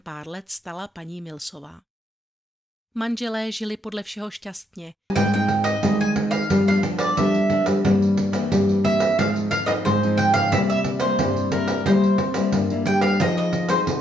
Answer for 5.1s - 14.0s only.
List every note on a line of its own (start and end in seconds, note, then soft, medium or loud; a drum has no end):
5.16 5.80 G#2 soft
5.16 5.26 G3 soft
5.16 5.73 G#3 medium
5.16 5.26 C4 soft
5.16 5.26 D#4 medium
5.16 5.32 G5 loud
5.16 pandeiro medium
5.33 5.78 C4 medium
5.33 5.79 D#4 medium
5.33 5.64 G5 medium
5.33 pandeiro soft
5.48 pandeiro medium
5.64 5.96 D#5 medium
5.64 pandeiro medium
5.83 6.47 D#3 medium
5.83 6.03 G3 medium
5.83 6.40 G#3 loud
5.83 6.03 C4 soft
5.83 6.03 D#4 medium
5.83 pandeiro medium
6.01 6.10 G#5 medium
6.01 pandeiro soft
6.16 6.48 C4 medium
6.16 6.48 D#4 medium
6.16 pandeiro medium
6.31 6.63 F5 medium
6.31 pandeiro medium
6.50 7.14 G2 medium
6.50 6.60 F3 medium
6.50 6.79 G3 loud
6.50 6.61 B3 medium
6.50 6.61 D4 medium
6.50 pandeiro medium
6.68 7.13 F3 medium
6.68 7.13 B3 medium
6.68 7.13 D4 medium
6.68 6.77 F5 medium
6.68 pandeiro soft
6.83 pandeiro medium
6.98 7.16 D5 medium
6.98 pandeiro medium
7.17 7.81 D3 medium
7.17 7.37 F3 medium
7.17 7.60 G3 medium
7.17 7.38 B3 medium
7.17 7.38 D4 medium
7.17 7.64 E5 medium
7.17 pandeiro medium
7.34 pandeiro soft
7.50 7.81 F3 medium
7.50 7.81 B3 medium
7.50 7.82 D4 medium
7.50 pandeiro medium
7.66 7.81 G3 medium
7.66 pandeiro medium
7.84 8.48 G2 medium
7.84 8.30 E3 soft
7.84 8.42 G3 loud
7.84 8.30 A#3 medium
7.84 8.30 C4 medium
7.84 pandeiro medium
8.02 pandeiro soft
8.17 pandeiro medium
8.32 8.79 E3 medium
8.32 8.79 A#3 medium
8.32 8.79 C4 medium
8.32 pandeiro medium
8.51 9.15 G2 medium
8.51 9.09 G3 loud
8.51 pandeiro medium
8.69 pandeiro soft
8.84 9.13 E3 medium
8.84 9.13 A#3 medium
8.84 9.13 C4 medium
8.84 9.18 E5 medium
8.84 pandeiro medium
9.00 pandeiro medium
9.19 9.82 G#2 medium
9.19 9.64 F3 medium
9.19 9.47 G#3 medium
9.19 9.64 C4 medium
9.19 9.64 D#4 medium
9.19 9.28 F5 medium
9.19 pandeiro medium
9.36 pandeiro soft
9.51 9.69 F5 medium
9.51 pandeiro medium
9.66 9.96 F3 medium
9.66 9.96 C4 medium
9.66 9.97 D#4 medium
9.66 9.71 D#5 medium
9.66 pandeiro medium
9.85 10.49 G#2 medium
9.85 10.28 G#3 medium
9.85 10.17 C5 medium
9.85 pandeiro medium
10.03 10.48 F3 medium
10.03 10.48 C4 medium
10.03 10.48 D#4 medium
10.03 pandeiro soft
10.18 10.33 G5 loud
10.18 pandeiro medium
10.34 10.49 C#3 medium
10.34 10.50 F5 loud
10.34 pandeiro medium
10.52 11.16 C3 medium
10.52 11.10 C3 loud
10.52 10.98 G3 medium
10.52 10.98 A#3 medium
10.52 10.98 E4 medium
10.52 10.57 E5 medium
10.52 pandeiro medium
10.70 10.79 E5 medium
10.70 pandeiro soft
10.84 pandeiro medium
11.00 11.47 G3 medium
11.00 11.47 A#3 medium
11.00 11.47 E4 medium
11.00 11.48 C5 medium
11.00 pandeiro medium
11.19 11.83 G2 medium
11.19 11.77 C3 medium
11.19 pandeiro medium
11.36 pandeiro soft
11.52 11.81 G3 medium
11.52 11.81 A#3 medium
11.52 11.81 E4 medium
11.52 11.86 A#4 medium
11.52 pandeiro medium
11.68 pandeiro medium
11.86 12.50 C3 medium
11.86 12.15 G3 medium
11.86 12.18 G3 medium
11.86 12.18 A#3 medium
11.86 12.18 E4 medium
11.86 12.49 C5 medium
11.86 pandeiro medium
12.04 pandeiro soft
12.18 12.50 C4 medium
12.18 pandeiro medium
12.34 12.64 G3 medium
12.34 12.64 A#3 medium
12.34 12.65 E4 medium
12.34 pandeiro medium
12.52 13.17 G2 medium
12.52 12.84 A#3 medium
12.52 pandeiro medium
12.70 13.15 G3 medium
12.70 13.16 A#3 medium
12.70 13.16 E4 medium
12.70 pandeiro soft
12.85 13.17 G3 medium
12.85 13.02 G5 loud
12.85 pandeiro medium
13.01 13.18 F5 medium
13.01 pandeiro medium
13.20 13.77 F3 medium
13.20 13.84 F3 medium
13.20 13.65 C4 medium
13.20 13.66 D#4 medium
13.20 13.66 G#4 medium
13.20 13.36 D#5 medium
13.20 pandeiro medium
13.37 13.69 D#5 medium
13.37 pandeiro soft
13.53 pandeiro medium
13.69 14.01 C4 medium
13.69 14.01 D#4 medium
13.69 14.01 G#4 medium
13.69 13.79 C5 medium
13.69 pandeiro medium
13.87 14.01 C3 medium
13.87 14.01 D3 medium
13.87 pandeiro medium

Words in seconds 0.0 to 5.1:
pár let stala paní Millsová. Manželé žili podle všeho šťastně